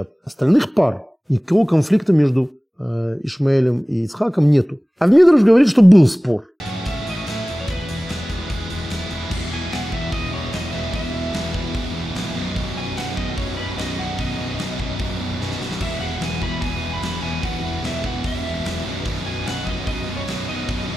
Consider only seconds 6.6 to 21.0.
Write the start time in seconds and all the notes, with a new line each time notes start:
Already playing: A2 C#4 E4 A4 C#5 F#5
6.65 F#2 A3 C#4, closed hi-hat
6.85 C#2 A3 C#4 E5, kick, closed hi-hat
7.06 A1 C#4 E4 D#5, closed hi-hat
7.26 A2 E4 A4 E5, snare, closed hi-hat
7.48 E1 E2 B3 E4 G#4 B4, closed hi-hat
7.60 C#5
7.68 E1 E2 B4, kick, closed hi-hat
7.88 E1 E3 E4, closed hi-hat
8.08 E1 G#3 B3, snare, closed hi-hat
8.29 E1 E3 G#3, kick, closed hi-hat
8.50 E1 E3 G#3, kick, closed hi-hat
8.70 E1 G#3 B3, closed hi-hat
8.90 E1 B3 E4, snare, closed hi-hat
9.11 E1 G#3 E4, closed hi-hat
9.30 E1 E2 B2 E3 G#3 B3 E4 G#4 B4, kick, crash
9.52 E1 E2 B2 E3 G#5
9.72 E1 E2 B2 E3 F#5, snare, open hi-hat
9.92 E2 B2 E3 E5, kick
10.12 E1 E2 B2 E3 D#5, kick, open hi-hat
10.32 E2 B2 E3 C#5
10.52 E1 E2 B2 E3 D#5, snare, open hi-hat
10.72 E1 E2 B2 E3 G#3 B3 E4 E5
10.93 E1 E2 B2 E3 G#3 B3 E4 E5, kick, open hi-hat
11.13 E1 E2 B2 E3
11.34 E1 E2 B2 E3, snare, open hi-hat
11.54 E2 B2 E3, kick
11.74 E1 E2 B2 E3, kick, open hi-hat
11.84 D#5
11.94 E2 B2 E3
12.14 A#1 E2 B2 E3, snare, open hi-hat
12.36 B0 B1 F#2 B2 F#3 B3 D#4 F#4 B4
12.56 B0 B1 F#2 B2, kick, open hi-hat
12.76 B0 B1 F#2 B2 G#5
12.96 B0 B1 F#2 B2 F#5, snare, open hi-hat
13.08 snare
13.16 B1 F#2 B2 D#5, kick
13.37 B0 B1 F#2 B2 C#5, kick, open hi-hat
13.57 B1 F#2 B2 B4
13.78 B0 B1 F#2 B2 F#3 D#4 D#5, snare, open hi-hat
13.98 B0 B1 F#2 B2 F#3 D#4 F#5
14.18 B0 B1 F#2 B2 D#5, kick, open hi-hat
14.38 B0 B1 F#2 B2
14.59 B0 B1 F#2 B2, snare, open hi-hat
14.79 B1 F#2 B2, kick
14.99 B0 B1 F#2 B2, kick, open hi-hat
15.19 B1 F#2 B2
15.40 B0 B1 F#2 B2 F#3 D#4, snare
15.51 snare
15.60 B0 B1 F#2 B2, snare
15.71 snare
15.80 E1 E2 B2 E3 G#3 B3 E4 G#4 B4 E5, kick, open hi-hat, crash
16.00 E1 E2 B2 E3 F#5
16.19 E1 E2 B2 E3 G#5, snare, open hi-hat
16.33 snare
16.40 E2 B2 E3 B5, kick
16.61 E1 E2 B2 E3 G#5, kick, open hi-hat
16.82 E2 B2 E3
16.94 B5
17.01 E1 E2 B2 E3, snare, open hi-hat
17.21 E1 E2 B2 E3 G#3 B3 E4 G#5
17.43 E1 E2 B2 E3 G#3 B3 E4 F#5, kick, open hi-hat
17.62 E1 E2 B2 E3
17.82 E1 E2 B2 E3 E5, snare, open hi-hat
18.04 E2 B2 E3 F#5, kick
18.24 E1 E2 B2 E3 E5, kick, open hi-hat
18.45 E2 B2 E3
18.64 E1 E2 B2 E3, snare, open hi-hat
18.84 B0 B1 F#2 B2 F#3 B3 D#4 F#4 B4
19.05 B0 B1 F#2 B2, kick, open hi-hat
19.25 B0 B1 F#2 B2 G#5
19.46 B0 B1 F#2 B2 F#5, snare, open hi-hat
19.65 B1 F#2 B2 D#5, kick
19.87 B0 B1 F#2 B2 D#5, kick, open hi-hat
20.08 B1 F#2 B2
20.17 C#5
20.27 B0 B1 F#2 B2 F#3 D#4, snare, open hi-hat
20.48 B0 B1 F#2 B2 F#3 D#4 D#5
20.68 B0 B1 F#2 B2, kick, open hi-hat
20.89 B0 B1 F#2 B2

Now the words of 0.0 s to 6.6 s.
от остальных пар. Никакого конфликта между э, Ишмаэлем и Ицхаком нету. А в Мидраш говорит, что был спор.